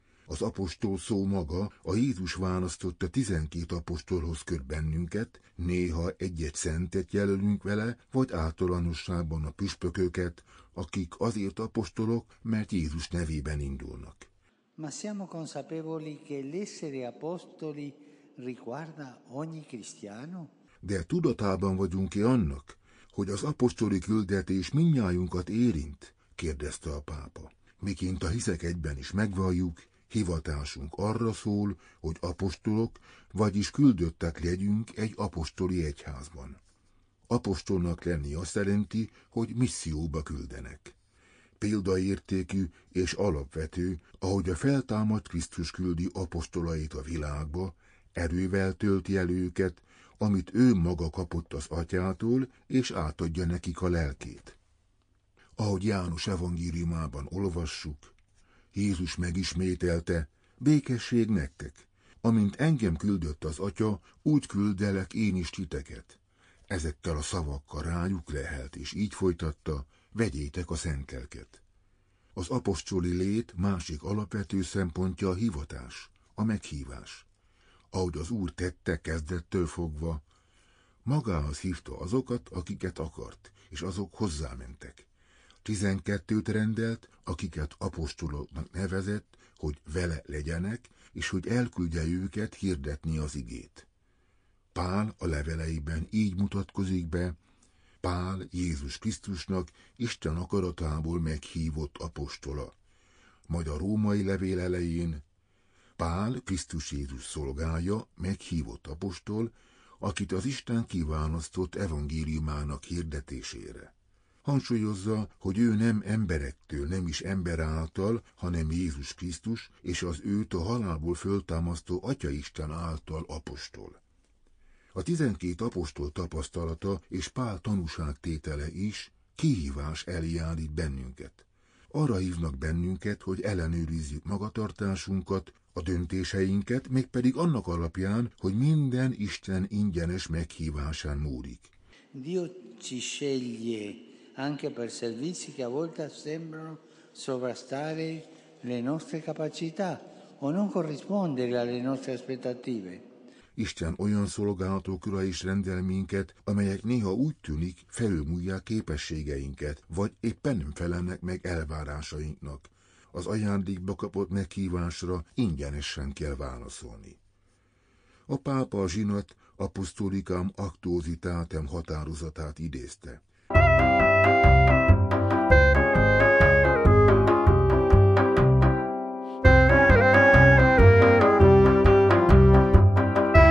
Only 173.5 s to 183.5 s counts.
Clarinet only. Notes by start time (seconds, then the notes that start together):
173.54 E5
173.61 F5
173.67 E5
173.80 F5
174.00 E5
174.25 F5
174.71 E5
175.51 C5
175.75 C#5
175.94 C5
176.20 C#5
176.64 C5
176.76 A#4
176.86 G#4
177.09 G4
177.27 F4
177.47 G4
179.45 C5
179.69 C#5
179.90 C5
179.96 A#4
180.01 C5
180.14 C#5
180.58 C5
180.78 A#4
181.20 G#4
181.40 G4
181.86 G4
182.10 F4
182.31 G4
183.34 E5